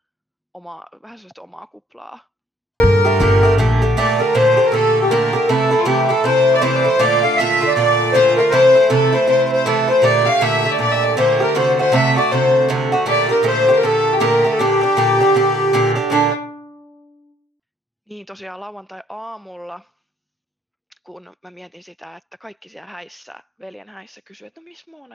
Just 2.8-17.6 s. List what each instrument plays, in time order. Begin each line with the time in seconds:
Already playing: bouzouki A#2 D3 G4, accordion A#4, fiddle A#4
2.83 upright bass G2
3.05 bouzouki D3 A3 G4
3.20 upright bass G1, bouzouki A#2 D3 A3 G4
3.43 bouzouki D3 A3 G4
3.58 upright bass A#1, bouzouki A#2 D3 A3 G4
3.82 bouzouki D3 A3 G4
3.97 bouzouki A#2 D3 A3 G4, fiddle D5, accordion D5
4.19 bouzouki D3 A3 G4, fiddle A#4, accordion A#4
4.34 bouzouki A#2 D3 A3 G4, fiddle C5, accordion C5
4.57 bouzouki D3 A3 G4
4.66 fiddle A#4, accordion A#4
4.72 bouzouki A#2 D3 A3 G4, accordion A4, fiddle A4
5.02 accordion G4, fiddle G4
5.09 bouzouki A#2 D3 A3 G4, fiddle A#4, accordion A#4
5.33 bouzouki D3 A3 G4
5.48 bouzouki C3 E3 A3 E4, accordion A4, fiddle A4
5.71 bouzouki E3 A3 E4
5.78 fiddle F4, accordion F4
5.85 bouzouki C3 E3 A3 E4, fiddle G4, accordion G4
6.09 bouzouki E3 A3 E4, accordion A4, fiddle A4
6.24 bouzouki C3 E3 A3 E4, accordion C5, fiddle C5
6.53 accordion D5, fiddle D5
6.60 bouzouki C3 E3 A3 E4, accordion C5, fiddle C5
6.76 fiddle D5
6.84 bouzouki E3 A3 E4
6.89 fiddle C5
6.99 bouzouki A#2 D3 A3 F4, accordion D5, fiddle D5
7.22 bouzouki D3 A3 F4, accordion F5
7.36 bouzouki A#2 D3 A3, accordion E5, fiddle E5
7.41 bouzouki F4
7.61 bouzouki D3 A3 F4
7.67 accordion D5
7.74 bouzouki A#2 D3 A3 F4, accordion D5, fiddle D5
8.12 bouzouki A#2 D3 A3 F4, accordion C5, fiddle C5
8.36 bouzouki D3 A3 F4, accordion A#4, fiddle A#4
8.51 bouzouki C3 E3 A3 E4, accordion C5, fiddle C5
8.75 bouzouki E3 A3 E4
8.89 bouzouki C3 E3 A3 E4, accordion A4, fiddle A4
9.12 bouzouki E3 A3 E4, accordion C5, fiddle C5
9.27 bouzouki C3 E3 A3 E4, accordion C5, fiddle C5
9.43 accordion C5
9.52 accordion C5, fiddle C5
9.66 bouzouki C3 E3 A3 E4, accordion A4, fiddle A4
9.88 bouzouki E3 A3 E4, accordion C5, fiddle C5
10.02 bouzouki A#2 D3 A3 G4, accordion D5, fiddle D5
10.25 bouzouki D3 A3 G4, accordion F5, fiddle F5
10.41 bouzouki A#2 D3 A3 G4, fiddle E5, accordion E5
10.64 bouzouki D3 A3 G4
10.71 fiddle D5, accordion D5
10.79 bouzouki A#2 D3 A3 G4, fiddle D5, accordion D5
10.91 fiddle E5
11.04 fiddle D5
11.17 bouzouki A#2 D3 A3 G4, fiddle C5, accordion C5
11.40 bouzouki D3 A3 G4, fiddle A#4, accordion A#4
11.55 bouzouki C3 D3 A3 F#4, fiddle C5, accordion C5
11.79 bouzouki D3 A3 F#4, fiddle C5, accordion C5
11.92 bouzouki C3 D3 A3 F#4, fiddle E5
11.96 accordion E5
12.16 bouzouki D3 A3 F#4, fiddle D5, accordion D5
12.31 bouzouki C3 D3 A3 F#4, fiddle C5, accordion C5
12.69 bouzouki C3 D3 A3 F#4
12.92 bouzouki D3 A3 F#4
13.06 bouzouki A#2 D3 A3 G4, fiddle D5
13.10 accordion D5
13.29 bouzouki D3 A3 G4, fiddle A#4, accordion A#4
13.43 bouzouki A#2 D3 A3 G4, fiddle C5
13.47 accordion C5
13.68 bouzouki D3 A3 G4
13.75 fiddle A#4, accordion A#4
13.83 bouzouki A#2 D3 A3 G4, fiddle A4, accordion A4
14.12 fiddle G4, accordion G4
14.20 bouzouki A#2 D3 A3 G4, fiddle A#4, accordion A#4
14.44 bouzouki D3 A3 G4
14.51 fiddle A4, accordion A4
14.58 bouzouki A#2 D3 D4 G4, fiddle G4, accordion G4
14.81 bouzouki D3 D4 G4
14.97 bouzouki A#2 D3 D4 G4
15.20 bouzouki D3 D4 G4
15.35 bouzouki A#2 D3 D4 G4
15.73 bouzouki A#2 D3 D4 G4
15.95 bouzouki D3 D4 G4
16.10 bouzouki A#2 D3 D4 G4, fiddle D4, accordion D4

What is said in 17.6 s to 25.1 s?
Niin tosiaan lauantai-aamulla, kun mä mietin sitä, että kaikki siellä häissä, veljen häissä kysyy, että no missä Moona